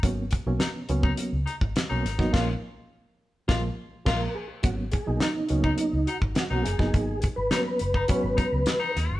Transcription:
<<
  \new Staff \with { instrumentName = "Tonewheel organ" } { \time 4/4 \key gis \dorian \tempo 4 = 104 r1 | r2. ais'8 gis'8 | fis'8 gis'8 dis'8 dis'4 fis'8 fis'8 gis'8~ | gis'8 gis'16 b'2~ b'8. r8 | }
  \new Staff \with { instrumentName = "Baritone saxophone" } { \time 4/4 \key gis \dorian r4 dis'16 r8 dis'16 r8 dis'16 r8 dis'8. | eis'8 r4. eis'8 r8 eis'8 r8 | r4 dis'16 r8 dis'16 r8 dis'16 r8 dis'8. | r4 dis'16 r8 dis'16 r8 dis'16 r8 dis'8. | }
  \new Staff \with { instrumentName = "Reed electric piano" } { \time 4/4 \key gis \dorian <fis ais b cis'>16 r8 <fis ais b cis'>16 r16 <b cis'>16 <fis ais b cis'>8. r4 <fis ais b cis'>16 r16 <fis ais b dis'>16 | <eis gis ais cis'>8 r4. <eis gis ais>8 r8 <eis gis ais>8 r8 | <fis ais b cis'>16 r8 <fis ais b dis'>16 r16 <b cis'>16 <fis ais b cis'>8. r4 <fis ais b cis'>16 r16 <fis ais b dis'>16~ | <fis ais b dis'>16 r8. <fis ais b cis'>8 r8 <fis gis b cis'>4 r4 | }
  \new Staff \with { instrumentName = "Fingered electric bass" } { \clef bass \time 4/4 \key gis \dorian gis,,8. b,,16 r8 cis,8 r16 cis,16 r16 gis,,16 r16 b,,16 gis,,16 a,,16 | ais,,8 r4. ais,,8 r8 ais,,8 r8 | gis,,8. b,,16 r8 cis,8 r16 cis,16 r16 gis,,16 r16 b,,16 fis,,16 g,,16 | gis,,8. gis,,16 r8 fis,,8 r16 gis,,16 r16 cis,16 r8 dis,16 g,,16 | }
  \new DrumStaff \with { instrumentName = "Drums" } \drummode { \time 4/4 <hh bd>8 <hh bd>8 <hh sn>8 hh16 bd16 hh8 hh16 bd16 <hh sn>8 <hh sn>16 <bd sn>16 | <cymc bd sn>4 r4 <bd sn>4 <cymc bd sn>4 | <hh bd>8 <hh bd>8 <hh sn>8 hh16 bd16 hh8 hh16 bd16 <hh sn>8 <hh sn>16 <bd sn>16 | <hh bd>8 <hh bd>8 <hh sn>8 hh16 bd16 <hh bd>8 <hh bd>8 <hh sn>8 <hh sn>8 | }
>>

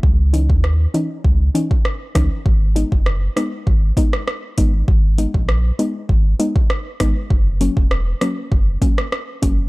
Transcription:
<<
  \new Staff \with { instrumentName = "Synth pluck" } { \time 4/4 \key gis \minor \tempo 4 = 99 r8 <e cis' dis'>8 r8 <e cis' dis'>8 r8 <e cis' dis'>8 r8 <e cis' dis'>8 | r8 <gis b dis'>8 r8 <gis b dis'>8 r8 <gis b dis'>8 r8 <gis b dis'>8 | r8 <gis b dis'>8 r8 <gis b dis'>8 r8 <gis b dis'>8 r8 <gis b dis'>8 | r8 <fis ais cis'>8 r8 <fis ais cis'>8 r8 <fis ais cis'>8 r8 <fis ais cis'>8 | }
  \new Staff \with { instrumentName = "Sub bass" } { \clef bass \time 4/4 \key gis \minor cis,8. dis,8. r8 cis,8 r4 cis,16 r16 | gis,,8. fis,,8. r8 gis,,8 r4 gis,,8 | gis,,8. ais,,8. r8 gis,,8 r4 gis,,16 r16 | fis,,8. e,,8. r8 fis,,8 r4 fis,,8 | }
  \new DrumStaff \with { instrumentName = "Drums" } \drummode { \time 4/4 bd8 hh16 bd16 ss8 hh8 bd8 hh16 bd16 ss8 <hh bd ss>8 | bd8 hh16 bd16 ss8 <hh ss>8 bd8 <hh bd>16 ss16 ss8 <hh bd>8 | bd8 hh16 bd16 ss8 hh8 bd8 hh16 bd16 ss8 <hh bd ss>8 | bd8 hh16 bd16 ss8 <hh ss>8 bd8 <hh bd>16 ss16 ss8 <hh bd>8 | }
>>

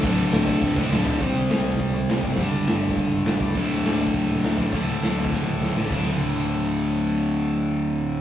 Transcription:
<<
  \new Staff \with { instrumentName = "Overdriven electric guitar" } { \clef bass \time 4/4 \key c \lydian \tempo 4 = 204 <d, a, d>2~ <d, a, d>8 <d, a, d>8 <d, a, d>4 | <c g c'>2.~ <c g c'>8 <c g c'>8 | <g, d g>2.~ <g, d g>8 <g, d g>8 | <d, a, d>2.~ <d, a, d>8 <d, a, d>8 |
<d, a, d>2.~ <d, a, d>8 <d, a, d>8 | <d, a, d>1~ | <d, a, d>1 | }
  \new Staff \with { instrumentName = "Distorted electric guitar" } { \clef bass \time 4/4 \key c \lydian <d, a, d>2~ <d, a, d>8 <d, a, d>8 <d, a, d>4 | <c g c'>1 | <g, d g>1 | <d, a, d>1 |
<d, a, d>1 | <d, a, d>1~ | <d, a, d>1 | }
  \new Staff \with { instrumentName = "Picked electric bass" } { \clef bass \time 4/4 \key c \lydian d,,4 d,,4 d,,8 d,,8 d,,4 | c,8 c,8 c,4 c,8 c,8 c,8 g,,8 | g,,8 g,,8 g,,4 g,,8 g,,8 g,,8 cis,8 | d,,8 d,,8 d,,4 d,,8 d,,8 d,,8 a,,8 |
d,,8 d,,8 d,,4 d,,8 d,,8 d,,8 a,,8 | d,,1~ | d,,1 | }
  \new DrumStaff \with { instrumentName = "Drums" } \drummode { \time 4/4 <cymc bd>4 <cymc sn>8 bd8 <cymc bd>8 bd8 sn8 tomfh8 | <hho bd>8 hho8 <hho sn>8 hho16 bd16 <hho bd>8 hho8 <hho sn>8 <hho bd>8 | <hho bd>8 hho8 <hho sn>8 hho16 bd16 <hho bd>8 hho8 <hho sn>8 <hho bd>8 | <hho bd>8 hho8 <hho sn>8 hho16 bd16 <hho bd>8 hho8 <hho sn>8 <hho bd>8 |
<hho bd>8 hho8 <hho sn>8 hho16 bd16 <bd sn>4 sn8 sn8 | <cymc bd>4 r8 ss8 r4 r4 | r4 r4 r4 r4 | }
>>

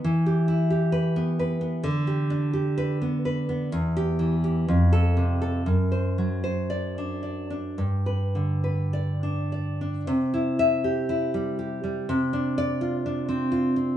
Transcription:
\new Staff \with { instrumentName = "Nylon-string guitar" } { \time 2/4 \key e \minor \tempo 4 = 61 << { r4 b'8 r8 | \key c \major r4 b'8 r8 | r16 g'8 r8 a'8 r16 | r4 d''8 r8 |
r4 d''8 r8 | r8 e''8 r4 | r8 d''8 r4 | } \\ { e16 g'16 e'16 g'8 b16 b'16 b16 | d16 g'16 d'16 g'8 b16 b'16 b16 | e,8 e16 g'16 f,8 c16 a'16 | fis,16 c''16 fis16 c''8 d'16 d''16 d'16 |
g,16 b'16 d16 b'8 d'16 d''16 d'16 | c16 e'8 g'16 e'16 g16 g'16 g16 | c16 d'8 f'16 d'16 c'16 f'16 c'16 | } >> }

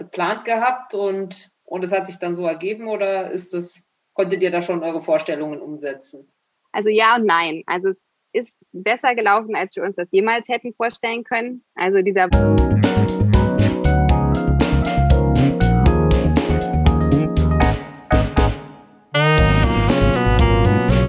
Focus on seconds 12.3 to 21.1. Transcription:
<<
  \new Staff \with { instrumentName = "Tine electric piano" } { \time 7/8 \key gis \dorian \tempo 4 = 119 << { gis''4 fis''8 r4. fis''8~ | fis''8 <e'' eis''>4 <e'' eis''>4. fis''8 | gis''4 r16 fis''4 dis''4 dis''16 | <gis b dis' dis'' fis'' gis''>8 r8 <gis b dis' dis'' fis'' gis''>8 <gis b dis' dis'' fis'' gis''>8 r4. |
r2. r8 | } \\ { <fis b cis' dis' ais'>4 <fis b cis' dis' ais'>8 r8 <fis b cis' dis' b'>4. | <eis b cis' dis' gis'>4 <eis b cis' dis' ais'>8 r8 <eis b cis' dis' ais'>4. | <eis ais cis' dis' gis'>4 <eis ais cis' dis' gis'>8 r8 <eis ais cis' dis' gis'>4. | r2. r8 |
<fis ais b cis' dis'>4 <fis ais b cis' eis'>8 r8 <fis ais b cis' eis'>4. | } >> }
  \new Staff \with { instrumentName = "Tenor saxophone" } { \time 7/8 \key gis \dorian r2. r8 | r2. r8 | r2. r8 | r2. dis'8~ |
dis'8 ais8 cis'8 b8 ais8 b8 cis'8 | }
  \new Staff \with { instrumentName = "Bass clarinet" } { \clef bass \time 7/8 \key gis \dorian r2. r8 | r2. r8 | r2. r8 | r2. dis8~ |
dis8 ais,8 cis8 b,8 ais,8 b,8 cis8 | }
  \new Staff \with { instrumentName = "Fretless electric bass" } { \clef bass \time 7/8 \key gis \dorian gis,8 r16 gis,16 r16 gis,16 r16 gis,8 r16 gis,16 r16 d,8 | cis,8 r16 cis,16 r16 cis,16 r16 cis,8. cis16 r16 ais,,8 | dis,8 r16 dis,16 r16 dis,16 r16 dis,8. dis16 r16 dis,8 | gis,,16 r8. gis,,16 r16 gis,,16 r4. r16 |
gis,,8 r16 gis,,16 r16 gis,,16 r16 gis,,8. gis,16 r16 b,,8 | }
  \new DrumStaff \with { instrumentName = "Drums" } \drummode { \time 7/8 <hh bd>8 <hh bd>8 <hh sn>8 hh8 <hh bd sn>8 <hh sn>8 hh8 | <hh bd>8 hh8 <hh sn>8 <hh sn>8 <hh bd>8 <hh sn>8 hh8 | <hh bd>8 <hh bd sn>8 <hh sn>8 hh8 <hh bd>8 hh8 hh8 | <bd sn>4 <bd sn>8 <bd sn>8 r4. |
<cymc bd>8 <hh bd>8 <hh sn>8 hh8 <hh bd>8 hh8 <hh sn>8 | }
>>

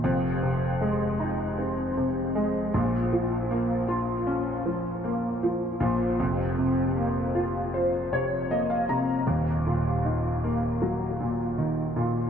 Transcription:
<<
  \new Staff \with { instrumentName = "Grand piano" } { \time 4/4 \key bes \minor \tempo 4 = 78 r1 | r1 | r2 r8 des''8 ees''16 f''16 bes''8 | r1 | }
  \new Staff \with { instrumentName = "Grand piano" } { \clef bass \time 4/4 \key bes \minor <f,, f,>8 c8 aes8 ees'8 c'8 c8 aes8 <bes,, bes,>8 | f8 bes8 f'8 des'8 f8 bes8 f8 <bes,, bes,>8 | <f,, f,>8 c8 bes8 f'8 c''8 c8 bes8 c8 | <ees,, ees,>8 bes,8 ees8 bes8 ges8 bes,8 ees8 bes,8 | }
>>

